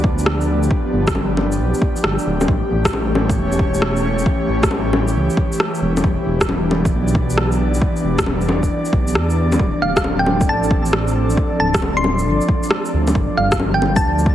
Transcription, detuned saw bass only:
0.00 0.70 D2 medium
0.93 1.61 G1 medium
1.60 1.73 B1 medium
2.04 2.18 G1 medium
2.26 2.47 D1 loud
2.48 2.62 A1 loud
2.71 3.39 A1 medium
3.37 4.25 E1 medium
4.48 5.17 A1 medium
5.15 5.29 C#2 medium
5.82 6.03 E1 medium
6.04 6.18 E1 loud
6.26 6.94 E1 medium
6.93 7.81 B1 medium
8.04 8.70 E1 medium
8.93 9.17 B1 medium
9.15 9.59 E2 medium
9.59 9.73 D1 medium
9.82 10.50 D1 medium
10.49 11.37 A1 medium
11.60 12.28 D1 medium
12.27 12.40 G1 medium
12.94 13.14 D2 medium
13.15 13.29 G1 loud
13.38 14.06 G1 medium
14.04 14.35 D2 medium

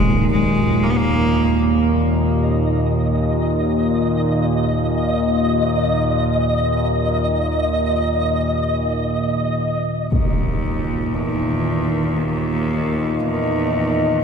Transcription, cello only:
0.00 0.30 G#3 loud
0.32 0.85 G#3 medium
0.83 0.91 A#3 medium
0.90 0.98 B3 medium
0.97 1.60 A#3 loud
10.12 11.14 D#2 medium
11.13 12.19 E2 medium
12.17 13.22 D#2 medium
13.20 14.23 E2 medium

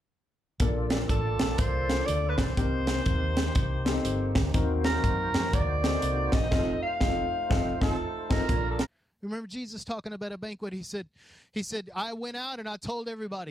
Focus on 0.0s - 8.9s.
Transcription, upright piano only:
0.60 1.37 A#2 medium
0.60 1.22 A#3 medium
0.60 1.23 D4 medium
0.60 1.23 F4 medium
0.60 1.23 A4 medium
1.88 2.32 A#3 medium
1.88 2.33 D4 medium
1.88 2.33 F4 medium
1.88 2.33 A4 medium
2.57 3.33 C3 medium
2.57 3.19 C4 medium
2.57 3.20 D#4 medium
2.57 3.20 G4 medium
2.57 3.20 A#4 medium
3.85 4.30 C4 medium
3.85 3.91 D4 medium
3.85 4.30 G4 medium
3.85 4.31 A4 medium
3.92 4.33 D#4 medium
4.54 5.31 D#3 medium
4.54 5.16 C4 medium
4.54 5.16 D#4 medium
4.54 5.17 F#4 medium
4.54 5.17 A#4 medium
5.84 6.28 C4 medium
5.84 6.28 D#4 medium
5.84 6.28 F#4 medium
5.84 6.28 A4 medium
6.51 6.72 C4 loud
6.51 6.73 D#4 medium
6.51 6.73 F4 medium
6.59 6.77 A4 medium
7.01 7.22 C4 medium
7.01 7.23 D#4 medium
7.01 7.23 F4 medium
7.09 7.26 A4 medium
7.50 7.71 C4 medium
7.50 7.71 D#4 loud
7.50 7.71 F4 medium
7.50 7.71 A4 loud
7.81 7.94 C4 medium
7.81 7.94 D#4 medium
7.81 7.94 F4 loud
7.81 7.94 A4 medium
8.29 8.42 C4 medium
8.29 8.43 D#4 loud
8.29 8.43 F4 medium
8.29 8.43 A4 medium
8.48 8.87 A#2 medium
8.48 8.76 A#3 medium
8.48 8.76 D4 medium
8.48 8.76 F4 medium
8.48 8.77 A4 medium

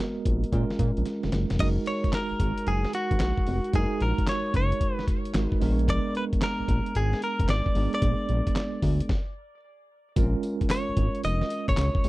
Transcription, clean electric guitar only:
1.60 1.67 D#5 loud
1.87 2.14 C#5 loud
2.15 2.69 A#4 medium
2.68 2.94 G#4 loud
2.95 3.75 F#4 medium
3.75 4.02 G#4 medium
4.02 4.29 A#4 medium
4.29 4.55 C#5 medium
4.57 5.05 C#5 medium
5.90 6.16 D5 loud
6.17 6.24 B4 loud
6.44 6.98 A#4 loud
6.96 7.21 G#4 loud
7.24 7.48 A#4 medium
7.50 7.93 D5 loud
7.95 9.60 D5 medium
10.71 11.21 C#5 loud
11.25 11.66 D#5 loud
11.69 12.09 C#5 loud

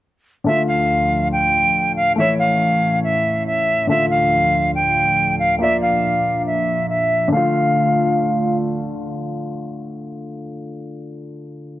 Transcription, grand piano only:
0.44 2.13 D3 medium
0.44 2.14 A3 medium
0.49 2.16 F4 medium
2.16 3.86 E3 medium
2.16 3.85 A3 medium
2.20 3.87 C#5 medium
3.87 5.56 D3 medium
3.87 5.57 A3 medium
3.91 5.58 F4 medium
5.59 7.28 A#3 medium
5.59 7.29 F4 medium
5.63 7.30 D5 medium
7.28 10.42 D3 medium
7.32 10.46 A3 medium
7.36 10.51 F4 medium

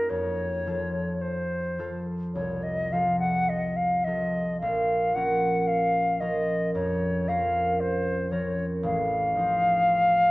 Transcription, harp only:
0.00 0.15 F#2 soft
0.00 0.15 A#3 soft
0.00 0.15 D#4 soft
0.00 0.15 A#4 soft
0.10 4.00 F2 soft
0.66 1.77 F3 soft
0.66 1.78 F4 soft
0.66 1.78 A4 soft
1.78 2.91 F3 soft
1.78 2.92 F4 soft
1.78 2.92 A4 soft
2.35 4.66 C2 soft
2.92 4.06 F3 soft
2.92 4.06 F4 soft
2.92 4.06 A4 soft
4.06 5.14 F3 soft
4.06 7.97 F4 soft
4.06 4.66 A4 soft
4.63 8.53 A#1 soft
5.16 6.20 F3 soft
5.16 6.20 C#4 soft
5.16 6.21 A#4 soft
6.21 7.27 F3 soft
6.21 7.28 C#4 soft
6.21 7.28 A#4 soft
6.75 8.88 F2 soft
7.28 8.30 F3 soft
7.28 8.31 C#4 soft
7.28 8.31 A#4 soft
8.31 9.34 F3 soft
8.31 8.88 C#4 soft
8.31 8.88 A#4 soft
8.83 10.31 A1 soft
9.35 10.31 F3 soft
9.35 10.31 D#4 soft
9.35 10.31 C5 soft

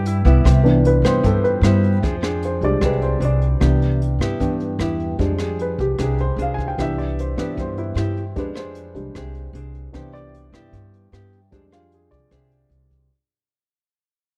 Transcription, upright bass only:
0.00 0.21 G2 medium
0.25 0.43 C2 medium
0.45 1.00 C2 medium
1.02 1.21 G2 medium
1.23 1.60 G2 medium
1.61 1.99 G2 medium
2.02 2.58 F2 medium
2.61 2.80 C2 medium
2.81 3.18 C2 medium
3.20 3.58 C2 medium
3.61 4.16 C2 medium
4.19 4.38 G2 medium
4.40 4.77 G2 medium
4.79 5.16 E2 medium
5.19 5.74 F2 medium
5.79 5.97 C2 medium
5.99 6.35 C2 medium
6.36 6.74 C2 medium
6.78 7.33 C2 medium
7.36 7.55 G2 medium
7.57 7.93 G2 medium
7.95 8.32 G2 medium
8.36 8.91 F2 medium
8.95 9.13 C2 medium
9.15 9.52 C2 medium
9.53 9.90 C2 medium
9.94 10.49 C2 medium
10.52 10.71 G2 medium
10.72 11.09 G2 medium
11.12 11.49 G2 medium
11.52 12.07 F2 medium
12.11 12.30 C2 medium
12.31 12.68 C2 medium
12.70 13.07 C2 medium

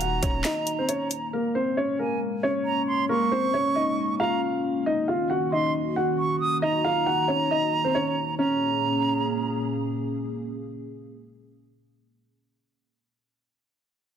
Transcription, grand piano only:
0.01 0.20 F#4 medium
0.01 0.20 F#5 medium
0.22 0.42 C#4 medium
0.22 0.42 C#5 medium
0.45 0.77 D#4 medium
0.45 0.77 D#5 medium
0.79 0.88 C4 medium
0.79 0.88 C5 medium
0.89 1.08 C#4 medium
0.89 1.08 C#5 medium
1.33 1.53 A#3 medium
1.33 1.52 A#4 medium
1.55 1.75 C4 medium
1.55 1.74 C5 medium
1.77 1.97 C#4 medium
1.77 1.96 C#5 medium
1.99 2.41 A#3 medium
1.99 2.41 A#4 medium
2.43 3.06 C#4 medium
2.43 3.05 C#5 medium
3.09 3.29 A#3 medium
3.09 3.28 A#4 medium
3.32 3.51 C4 medium
3.32 3.51 C5 medium
3.54 3.73 C#4 medium
3.54 3.73 C#5 medium
3.75 4.17 D#4 medium
3.75 4.17 D#5 medium
4.20 4.82 F4 medium
4.20 4.82 F5 medium
4.86 5.06 D#4 medium
4.86 5.05 D#5 medium
5.08 5.28 F4 medium
5.08 5.27 F5 medium
5.30 5.49 F#4 medium
5.30 5.49 F#5 medium
5.52 5.94 D#4 medium
5.52 5.94 D#5 medium
5.96 6.59 F#4 medium
5.96 6.58 F#5 medium
6.62 6.82 D#4 medium
6.62 6.81 D#5 loud
6.84 7.04 F4 medium
6.84 7.04 F5 medium
7.06 7.26 F#4 medium
7.06 7.26 F#5 medium
7.28 7.48 C#4 medium
7.28 7.47 C#5 medium
7.51 7.83 D#4 medium
7.51 7.82 D#5 medium
7.84 7.94 C4 medium
7.84 7.93 C5 medium
7.95 8.14 C#4 medium
7.95 8.14 C#5 medium
8.39 9.67 C#4 medium

